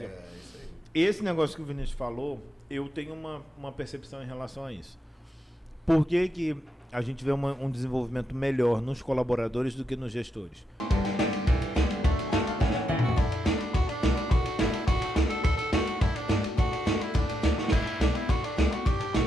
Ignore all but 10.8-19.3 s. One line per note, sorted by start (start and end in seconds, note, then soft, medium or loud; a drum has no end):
10.80 10.90 C#4 soft
10.80 10.90 C6 loud
10.90 11.03 G1 medium
10.90 11.44 G2 loud
10.90 11.16 D3 medium
10.90 12.00 G3 medium
10.90 12.00 B3 medium
10.90 12.00 D4 medium
10.90 11.05 A5 loud
10.90 kick loud
10.90 ride medium
11.04 11.18 G5 medium
11.04 muted upright bass stroke medium
11.04 snare soft
11.04 ride medium
11.19 11.32 A1 loud
11.19 11.44 G2 medium
11.19 11.32 D3 medium
11.19 11.33 G3 medium
11.19 11.33 B3 medium
11.19 11.32 G4 medium
11.19 12.00 D5 medium
11.19 12.02 G5 loud
11.19 snare loud
11.19 ride medium
11.33 11.47 B3 soft
11.33 11.46 G4 medium
11.33 muted upright bass stroke soft
11.33 ride medium
11.47 11.61 B1 medium
11.47 11.72 G2 medium
11.47 11.74 D3 medium
11.47 11.73 E3 loud
11.47 kick loud
11.47 ride medium
11.62 muted upright bass stroke medium
11.62 ride medium
11.75 11.89 C#2 medium
11.75 12.01 G2 medium
11.75 11.89 D3 medium
11.75 11.89 G3 medium
11.75 11.89 B3 medium
11.75 11.88 G4 loud
11.75 snare loud
11.75 ride medium
11.89 12.04 B3 medium
11.89 12.03 G4 medium
11.89 ride medium
12.02 12.18 D2 medium
12.02 12.30 D3 loud
12.02 12.57 F#3 medium
12.02 12.57 A3 medium
12.02 12.30 A3 medium
12.02 12.58 D4 medium
12.02 kick loud
12.02 ride medium
12.19 ride medium
12.29 12.45 D3 medium
12.29 12.46 A3 medium
12.29 12.45 F5 medium
12.29 12.31 G#5 medium
12.33 12.46 F#2 medium
12.33 12.46 D4 medium
12.33 12.44 F#4 loud
12.33 12.46 A5 loud
12.33 snare loud
12.33 ride medium
12.45 12.60 D4 medium
12.45 12.59 F#4 medium
12.45 12.60 F5 medium
12.45 12.61 A5 medium
12.45 muted upright bass stroke medium
12.45 ride medium
12.59 13.14 A2 medium
12.59 12.74 A2 medium
12.59 13.00 E3 medium
12.59 12.86 E3 medium
12.59 13.00 A3 medium
12.59 13.01 C#4 medium
12.59 12.73 C#5 medium
12.59 12.73 F#5 loud
12.59 kick loud
12.59 snare medium
12.70 12.88 C#5 medium
12.70 snare medium
12.75 12.88 F#5 medium
12.75 muted upright bass stroke medium
12.88 13.14 A2 medium
12.88 13.03 C#3 loud
12.88 13.02 E3 medium
12.88 13.02 A3 medium
12.88 13.02 C#4 loud
12.88 13.01 E4 medium
12.88 13.16 E5 loud
12.88 mid tom medium
12.99 13.16 E4 medium
12.99 mid tom loud
13.03 13.17 C#4 soft
13.03 13.20 F#4 loud
13.03 muted upright bass stroke medium
13.09 floor tom medium
13.16 13.31 F#2 medium
13.16 13.44 D3 medium
13.16 13.48 E4 medium
13.16 13.25 D5 loud
13.16 13.25 F#5 medium
13.16 13.26 A5 loud
13.16 kick loud
13.16 ride medium
13.30 13.39 D5 medium
13.30 13.39 F#5 medium
13.30 13.39 A5 medium
13.30 muted upright bass stroke medium
13.30 ride medium
13.44 13.59 E2 loud
13.44 13.59 D3 medium
13.44 13.59 A3 medium
13.44 13.59 D4 medium
13.44 13.74 D4 medium
13.44 13.58 F#4 medium
13.44 13.53 D5 medium
13.44 13.53 F#5 medium
13.44 13.53 A5 medium
13.44 snare loud
13.44 ride medium
13.58 13.74 D4 soft
13.58 13.73 F#4 medium
13.58 13.67 D5 medium
13.58 13.68 F#5 medium
13.58 13.68 B5 medium
13.58 muted upright bass stroke medium
13.58 ride medium
13.73 13.88 D2 medium
13.73 14.28 A2 medium
13.73 13.91 F#4 loud
13.73 13.82 D5 medium
13.73 13.82 F#5 medium
13.73 13.82 B5 loud
13.73 kick loud
13.73 ride medium
13.87 14.33 D4 medium
13.87 13.96 D5 medium
13.87 13.96 F#5 medium
13.87 13.96 A5 medium
13.87 muted upright bass stroke medium
13.87 ride medium
14.02 14.16 B1 loud
14.02 14.16 D3 medium
14.02 14.16 A3 medium
14.02 14.17 D4 medium
14.02 14.15 F#4 medium
14.02 14.11 D5 medium
14.02 14.11 F#5 medium
14.02 14.11 A5 medium
14.02 snare loud
14.02 ride medium
14.15 14.31 D4 soft
14.15 14.30 F#4 medium
14.15 14.24 D5 medium
14.15 14.24 F#5 medium
14.15 14.25 B5 medium
14.15 ride medium
14.29 14.45 A1 medium
14.29 14.58 D3 medium
14.29 14.60 F#4 loud
14.29 14.39 D5 medium
14.29 14.39 F#5 medium
14.29 14.39 B5 loud
14.29 kick loud
14.29 ride medium
14.45 14.53 D5 medium
14.45 14.53 F#5 medium
14.45 14.54 A5 medium
14.45 muted upright bass stroke medium
14.45 ride medium
14.58 14.73 G1 medium
14.58 14.73 D3 medium
14.58 14.73 A3 medium
14.58 14.73 D4 medium
14.58 14.86 E4 loud
14.58 14.73 F#4 medium
14.58 14.67 D5 medium
14.58 14.67 F#5 medium
14.58 14.67 A5 medium
14.58 snare loud
14.58 ride medium
14.73 14.88 D4 soft
14.73 14.87 F#4 medium
14.73 14.82 D5 medium
14.73 14.81 F#5 medium
14.73 14.82 A5 medium
14.73 muted upright bass stroke medium
14.73 ride medium
14.86 15.01 F#1 medium
14.86 15.42 A2 medium
14.86 15.14 F#4 loud
14.86 14.95 D5 loud
14.86 14.96 F#5 medium
14.86 14.96 B5 loud
14.86 kick loud
14.86 ride loud
15.00 15.10 D5 medium
15.00 15.10 F#5 medium
15.00 15.10 A5 medium
15.00 muted upright bass stroke medium
15.00 ride medium
15.15 15.29 C#2 loud
15.15 15.43 D3 medium
15.15 15.43 A3 medium
15.15 15.43 D4 medium
15.15 15.44 F#4 medium
15.15 15.24 D5 medium
15.15 15.24 F#5 medium
15.15 15.24 B5 medium
15.15 snare loud
15.15 ride medium
15.29 15.43 A4 loud
15.29 15.38 D5 medium
15.29 15.38 F#5 medium
15.29 15.38 A5 medium
15.29 muted upright bass stroke medium
15.29 ride medium
15.43 15.58 D2 medium
15.43 15.71 D3 medium
15.43 15.57 A4 loud
15.43 15.52 D5 medium
15.43 15.52 F#5 medium
15.43 15.52 B5 loud
15.43 kick loud
15.43 ride medium
15.57 15.71 A4 loud
15.57 15.66 D5 medium
15.57 15.67 F#5 medium
15.57 15.67 A5 medium
15.57 muted upright bass stroke medium
15.57 ride medium
15.72 15.86 E2 loud
15.72 15.86 D3 medium
15.72 15.86 A3 medium
15.72 15.87 D4 loud
15.72 16.03 F#4 loud
15.72 15.85 F#4 medium
15.72 15.81 D5 medium
15.72 15.81 F#5 medium
15.72 15.81 A5 medium
15.72 snare loud
15.72 ride medium
15.86 16.01 D4 medium
15.86 16.00 F#4 medium
15.86 15.95 D5 medium
15.86 15.95 F#5 medium
15.86 15.96 A5 medium
15.86 muted upright bass stroke medium
15.86 ride medium
16.01 16.15 F#2 medium
16.01 16.55 A2 medium
16.01 16.17 E4 loud
16.01 16.10 D5 loud
16.01 16.10 F#5 medium
16.01 16.10 A5 loud
16.01 kick loud
16.01 ride medium
16.15 16.44 D4 loud
16.15 16.24 D5 medium
16.15 16.24 F#5 medium
16.15 16.24 A5 medium
16.15 ride medium
16.28 16.43 G2 loud
16.28 16.43 D3 medium
16.28 16.43 A3 medium
16.28 16.43 D4 medium
16.28 16.41 F#4 medium
16.28 16.37 D5 medium
16.28 16.38 F#5 medium
16.28 16.38 A5 medium
16.28 snare loud
16.28 ride medium
16.43 16.58 D4 medium
16.43 16.57 F#4 medium
16.43 16.52 D5 medium
16.43 16.52 F#5 medium
16.43 16.52 A5 medium
16.43 muted upright bass stroke medium
16.43 ride medium
16.57 16.72 A2 medium
16.57 16.84 D3 loud
16.57 17.04 F#4 loud
16.57 16.66 D5 medium
16.57 16.66 F#5 medium
16.57 16.66 A5 loud
16.57 kick loud
16.57 ride medium
16.71 16.80 D5 medium
16.71 16.80 F#5 medium
16.71 16.81 A5 medium
16.71 muted upright bass stroke medium
16.71 ride medium
16.85 16.99 F#2 loud
16.85 17.00 D3 medium
16.85 17.00 A3 medium
16.85 17.00 D4 medium
16.85 16.99 F#4 medium
16.85 16.94 D5 medium
16.85 16.94 F#5 medium
16.85 16.95 A5 medium
16.85 snare loud
16.85 ride medium
16.99 17.15 D4 soft
16.99 17.17 E4 medium
16.99 17.14 F#4 medium
16.99 17.09 D5 medium
16.99 17.09 F#5 medium
16.99 17.09 B5 medium
16.99 muted upright bass stroke medium
16.99 ride medium
17.14 17.28 E2 medium
17.14 17.68 A2 loud
17.14 17.60 D4 medium
17.14 17.23 D5 medium
17.14 17.23 F#5 medium
17.14 17.23 B5 loud
17.14 kick loud
17.14 ride medium
17.28 17.37 D5 medium
17.28 17.37 F#5 medium
17.28 17.38 A5 medium
17.28 muted upright bass stroke medium
17.28 ride medium
17.42 17.56 D2 loud
17.42 17.56 D3 medium
17.42 17.57 A3 medium
17.42 17.57 D4 medium
17.42 17.56 F#4 medium
17.42 17.52 D5 medium
17.42 17.52 F#5 medium
17.42 17.52 A5 medium
17.42 snare loud
17.42 ride medium
17.57 17.72 D4 soft
17.57 17.71 F#4 medium
17.57 17.66 D5 medium
17.57 17.66 F#5 medium
17.57 17.66 A5 medium
17.57 snare medium
17.68 17.85 G1 medium
17.68 18.26 G2 medium
17.68 17.98 E4 loud
17.68 17.80 D5 loud
17.68 17.80 G5 medium
17.68 17.81 B5 medium
17.68 snare loud
17.72 kick loud
17.72 ride medium
17.72 crash medium
17.86 17.94 D5 medium
17.86 17.95 G5 medium
17.86 17.95 B5 medium
17.86 muted upright bass stroke medium
17.86 ride medium
18.00 18.14 B1 medium
18.00 18.14 D3 medium
18.00 18.14 G3 medium
18.00 18.14 B3 medium
18.00 18.17 D4 medium
18.00 18.12 G4 medium
18.00 18.09 D5 medium
18.00 18.09 G5 medium
18.00 18.09 A5 medium
18.00 snare loud
18.00 ride loud
18.13 18.28 B3 soft
18.13 18.31 E4 medium
18.13 18.28 G4 medium
18.13 18.23 D5 medium
18.13 18.23 G5 medium
18.13 18.23 B5 medium
18.13 ride medium
18.29 18.56 D3 loud
18.29 18.46 F#4 medium
18.29 18.37 D5 medium
18.29 18.37 G5 medium
18.29 18.38 B5 loud
18.29 kick loud
18.29 ride medium
18.43 18.75 D4 loud
18.43 18.52 D5 medium
18.43 18.52 G5 medium
18.43 18.52 C#6 medium
18.43 muted upright bass stroke soft
18.43 ride medium
18.56 18.71 C#2 loud
18.56 18.71 D3 medium
18.56 18.71 G3 medium
18.56 18.71 B3 loud
18.56 18.70 G4 medium
18.56 18.65 D5 medium
18.56 18.66 G5 medium
18.56 18.66 D6 medium
18.56 snare loud
18.56 ride medium
18.70 18.86 B3 soft
18.70 18.88 F#4 medium
18.70 18.85 G4 medium
18.70 18.80 D5 medium
18.70 18.80 G5 medium
18.70 18.80 B5 medium
18.70 muted upright bass stroke medium
18.70 ride medium
18.85 18.99 B1 medium
18.85 19.27 G2 loud
18.85 19.17 G4 loud
18.85 18.94 D5 medium
18.85 18.94 G5 medium
18.85 18.94 C#6 loud
18.85 kick loud
18.85 ride medium
18.99 19.08 D5 medium
18.99 19.08 G5 medium
18.99 19.08 A5 medium
18.99 muted upright bass stroke soft
18.99 ride medium
19.13 19.27 A1 medium
19.13 19.27 D3 medium
19.13 19.27 G3 medium
19.13 19.27 B3 loud
19.13 19.27 F#4 loud
19.13 19.26 G4 medium
19.13 19.22 D5 medium
19.13 19.22 G5 medium
19.13 19.22 B5 medium
19.13 snare loud
19.13 ride medium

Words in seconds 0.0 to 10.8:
É, isso aí. Esse negócio que o Vinícius falou, eu tenho uma, uma percepção em relação a isso. Por que, que a gente vê uma- um desenvolvimento melhor nos colaboradores do que nos gestores?